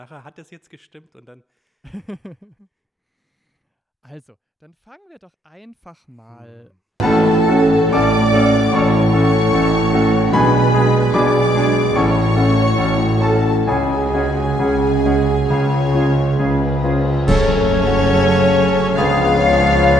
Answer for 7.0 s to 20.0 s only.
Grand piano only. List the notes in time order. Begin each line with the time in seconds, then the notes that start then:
7.03 A1 A2 A4 F#5 A5
7.48 A3 C#4 F#4
7.92 A1 A2 D5 A5 D6
8.33 A3 C#4 F#4
8.73 A1 A2 C#5 A5 C#6
9.14 A3 C#4 F#4
9.53 A1 A2
9.94 A3 C#4 F#4
10.32 B1 B2 B4 G#5 B5
10.74 G#3 D4 G#4
11.14 B1 B2 D5 B5 D6
11.55 G#3 D4 G#4
11.95 A1 A2 C#5 A5 C#6
12.37 A3 C#4 F#4
12.78 A1 A2
13.22 A3 C#4 F#4 A4 A5
13.67 C#2 C#3 G#4 C#5 G#5
14.14 G#3 C#4 F#4
14.59 C#2 C#3
15.05 G#3 C#4 F#4
15.50 C#2 C#3
15.94 G#3 C#4 F4
16.39 C#2 C#3
16.83 G#3 C#4 F4
17.29 F#2
17.57 A3
17.87 F#4
18.14 A4
18.43 C#5
18.69 A4
18.98 C#2
19.25 B3
19.53 G#4
19.83 B4